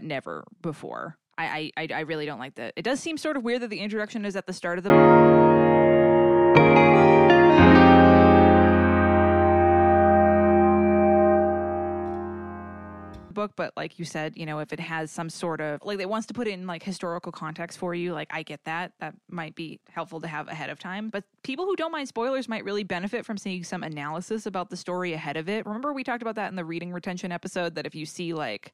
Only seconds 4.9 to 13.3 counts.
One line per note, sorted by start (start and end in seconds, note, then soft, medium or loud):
4.90 6.51 D#3 medium
4.90 6.52 A#3 medium
4.90 6.53 C#4 medium
4.90 6.54 F4 medium
4.90 7.62 F4 medium
4.90 6.55 G#4 medium
4.90 7.62 C#5 medium
4.90 7.62 D#5 medium
4.90 7.62 A#5 medium
6.55 7.65 D#3 medium
6.55 7.66 A#3 soft
6.55 7.66 C#4 soft
6.55 7.67 F4 soft
6.55 6.75 A#4 medium
6.59 7.68 G#4 medium
6.76 6.93 G#4 medium
6.93 7.28 G4 medium
7.30 7.49 F4 medium
7.49 7.84 D#4 medium
7.58 12.01 F2 medium
7.62 12.03 G#3 medium
7.66 11.35 G#3 medium
7.66 12.05 C4 medium
7.66 11.35 F4 medium
7.66 11.35 D#5 medium
7.66 11.35 G5 medium
7.71 12.07 D#4 medium
7.75 12.09 G4 medium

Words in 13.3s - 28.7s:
book, but like you said, you know, if it has some sort of like it wants to put it in like historical context for you, like I get that. That might be helpful to have ahead of time. But people who don't mind spoilers might really benefit from seeing some analysis about the story ahead of it. Remember we talked about that in the reading retention episode that if you see like